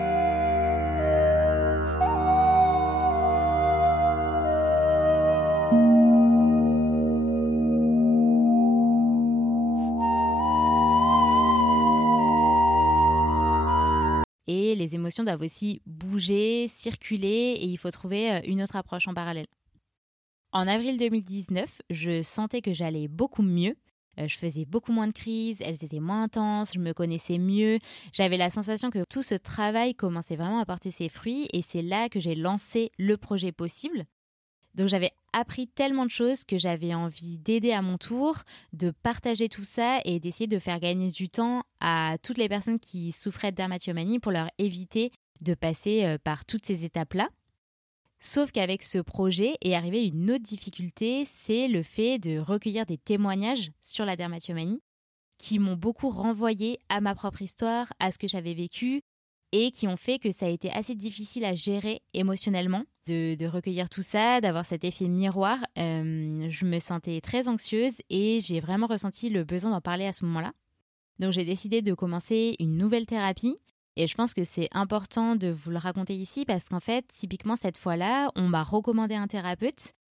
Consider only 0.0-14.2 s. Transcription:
Already playing: synth drone D#2, singing bowl F#3, xiao F5
0.95 xiao D#5 F5
2.00 xiao F#5
2.07 xiao A#5
2.16 xiao F#5
2.99 xiao F#5
3.11 xiao F5
4.44 xiao D#5
5.72 singing bowl A#3
8.63 synth drone D#2
9.99 xiao A#5
10.40 xiao B5
11.04 xiao C6
11.21 xiao B5
11.40 xiao C6
11.57 xiao B5
12.18 xiao A#5
13.27 xiao B5
13.33 xiao A#5 B5
13.66 xiao B5
14.02 xiao A#5
14.09 xiao B5
14.17 xiao B5

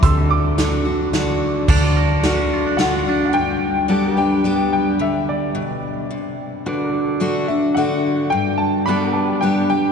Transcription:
0.03 fingered electric bass D2, steel-string acoustic guitar D3, pedal steel guitar G4 A4 E5, upright piano C6 E6, kick, closed hi-hat
0.24 pedal steel guitar F#4
0.30 pedal steel guitar D5, upright piano D6
0.58 steel-string acoustic guitar D3 A3 D4 F#4, snare, closed hi-hat
0.85 steel-string acoustic guitar D4 F#4
1.13 steel-string acoustic guitar D3 A3 D4 F#4, snare, closed hi-hat
1.68 fingered electric bass D2, steel-string acoustic guitar D3, clean electric guitar D4, pedal steel guitar F#4 D5 A5, kick, crash
1.83 clean electric guitar F4
1.97 clean electric guitar A#4
2.23 steel-string acoustic guitar D3 A3 D4 F#4, snare, ride
2.53 clean electric guitar F4
2.67 clean electric guitar D4
2.77 steel-string acoustic guitar D3 A3 D4 F#4, clean electric guitar F4, upright piano F#5, snare, ride
3.06 steel-string acoustic guitar D4 F#4, clean electric guitar D4
3.25 upright piano F#5
3.33 steel-string acoustic guitar G2, upright piano G5
3.88 steel-string acoustic guitar G3 B3 D4 G4, pedal steel guitar F#4 A4 D5
4.10 pedal steel guitar G4
4.16 steel-string acoustic guitar D4 G4, pedal steel guitar B4, upright piano G5
4.44 steel-string acoustic guitar G3 B3 D4 G4
4.73 upright piano G5
4.99 steel-string acoustic guitar D3, upright piano E5
5.29 upright piano D5
5.55 steel-string acoustic guitar B2
6.11 steel-string acoustic guitar C3
6.66 steel-string acoustic guitar D3, pedal steel guitar F#4 B4 D5
6.93 pedal steel guitar A4
7.20 steel-string acoustic guitar D3 A3 D4 F#4
7.48 steel-string acoustic guitar D4, upright piano E5
7.75 steel-string acoustic guitar D3 A3 D4 F#4, upright piano F#5
8.30 steel-string acoustic guitar G2, upright piano G5
8.58 upright piano A5
8.86 steel-string acoustic guitar G3 B3 D4 G4, pedal steel guitar F#4, upright piano B5
8.90 pedal steel guitar A4 D5
9.09 pedal steel guitar G4
9.13 pedal steel guitar B4, upright piano A5
9.41 steel-string acoustic guitar G3 B3 D4 G4, upright piano G5
9.70 steel-string acoustic guitar D4 G4, upright piano G5

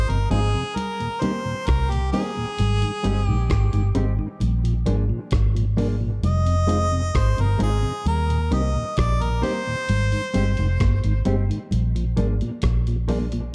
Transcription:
Already playing: harmonica C5
0.09 fingered electric bass G1, tonewheel organ F2 C3, harmonica A#4, closed hi-hat
0.30 fingered electric bass G#1, clean electric guitar F3 C4 D#4 G#4, tonewheel organ G#3 D#4 F4, harmonica G#4, closed hi-hat
0.54 tonewheel organ F2 C3
0.76 harmonica A#4, closed hi-hat, low conga
1.00 tonewheel organ D#2 A#2, closed hi-hat
1.21 clean electric guitar D#3 A#3 C4 G4, tonewheel organ G3 C4 D#4, harmonica C5, closed hi-hat, low conga
1.45 tonewheel organ D#2 A#2
1.67 fingered electric bass C2, harmonica A#4, kick, cross-stick, closed hi-hat
1.90 tonewheel organ D#2 A#2, harmonica G4, closed hi-hat
2.13 clean electric guitar D#3 A#3 C4 G4, tonewheel organ G3 C4 D#4, harmonica G#4, open hi-hat, low conga
2.37 tonewheel organ D#2 A#2
2.58 fingered electric bass G#1, closed hi-hat, low conga
2.82 tonewheel organ G#2 D#3, closed hi-hat
3.03 fingered electric bass G1, clean electric guitar G3 C4 D#4 G4, tonewheel organ G#3 C4 G4, closed hi-hat
3.27 fingered electric bass A#1, tonewheel organ G#2 D#3, harmonica G4
3.50 fingered electric bass G#1, kick, cross-stick, closed hi-hat
3.73 fingered electric bass G1, tonewheel organ G#2 D#3, closed hi-hat
3.95 fingered electric bass G#1, clean electric guitar G3 C4 D#4 G4, tonewheel organ G#3 C4 G4, closed hi-hat
4.19 tonewheel organ G#2 D#3
4.40 fingered electric bass A#1, closed hi-hat, low conga
4.64 tonewheel organ A#2 F3, closed hi-hat
4.86 fingered electric bass G#1, clean electric guitar F3 A#3 D4 G#4, tonewheel organ A#3 D4 G#4, closed hi-hat, low conga
5.09 tonewheel organ A#2 F3
5.31 fingered electric bass G#1, kick, cross-stick, closed hi-hat
5.55 tonewheel organ A#2 F3, closed hi-hat
5.77 clean electric guitar F3 A#3 D4 G#4, tonewheel organ A#3 D4 G#4, open hi-hat, low conga
6.00 tonewheel organ A#2 F3
6.23 fingered electric bass F1, harmonica D#5, closed hi-hat, low conga
6.46 tonewheel organ F2 C3, closed hi-hat
6.67 tonewheel organ G#3 D#4 F4, clean electric guitar G#3 C4 D#4 G#4, closed hi-hat
6.92 tonewheel organ F2 C3
7.15 fingered electric bass G#1, harmonica C5, kick, cross-stick, closed hi-hat
7.37 fingered electric bass G1, tonewheel organ F2 C3, harmonica A#4, closed hi-hat
7.58 fingered electric bass G#1, tonewheel organ G#3 D#4 F4, clean electric guitar G#3 C4 D#4 G#4, closed hi-hat
7.63 harmonica G#4
7.83 tonewheel organ F2 C3
8.05 fingered electric bass D#2, harmonica A#4, closed hi-hat, low conga
8.29 tonewheel organ D#2 A#2, closed hi-hat
8.51 fingered electric bass C2, clean electric guitar D#3 A#3 C4 G4, tonewheel organ G3 C4 D#4, harmonica D#5, closed hi-hat, low conga
8.75 tonewheel organ D#2 A#2
8.97 fingered electric bass A#1, harmonica D5, kick, cross-stick, closed hi-hat
9.21 tonewheel organ D#2 A#2, harmonica A#4, closed hi-hat
9.42 clean electric guitar D#3 A#3 C4 G4, tonewheel organ G3 C4 D#4, harmonica C5, open hi-hat, low conga
9.67 tonewheel organ D#2 A#2
9.89 fingered electric bass G#1, closed hi-hat, low conga
10.12 tonewheel organ G#2 D#3, closed hi-hat
10.34 fingered electric bass G1, clean electric guitar G3 C4 D#4 G4, tonewheel organ G#3 C4 G4, closed hi-hat
10.57 fingered electric bass F1, tonewheel organ G#2 D#3, closed hi-hat
10.80 fingered electric bass G1, kick, cross-stick, closed hi-hat, high conga
11.04 fingered electric bass G#1, tonewheel organ G#2 D#3, closed hi-hat
11.25 fingered electric bass G1, clean electric guitar G3 C4 D#4 G4, tonewheel organ G#3 C4 G4, closed hi-hat, high conga
11.50 tonewheel organ G#2 D#3, closed hi-hat
11.71 fingered electric bass A#1, closed hi-hat, low conga
11.95 tonewheel organ A#2 F3, closed hi-hat
12.17 fingered electric bass G#1, clean electric guitar F3 A#3 D4 G#4, tonewheel organ A#3 D4 G#4, closed hi-hat, low conga
12.41 tonewheel organ A#2 F3, closed hi-hat, high conga
12.62 fingered electric bass A#1, kick, cross-stick, closed hi-hat
12.87 tonewheel organ A#2 F3, closed hi-hat
13.08 clean electric guitar F3 A#3 D4 G#4, tonewheel organ A#3 D4 G#4, open hi-hat, high conga, low conga
13.32 tonewheel organ A#2 F3, closed hi-hat, high conga

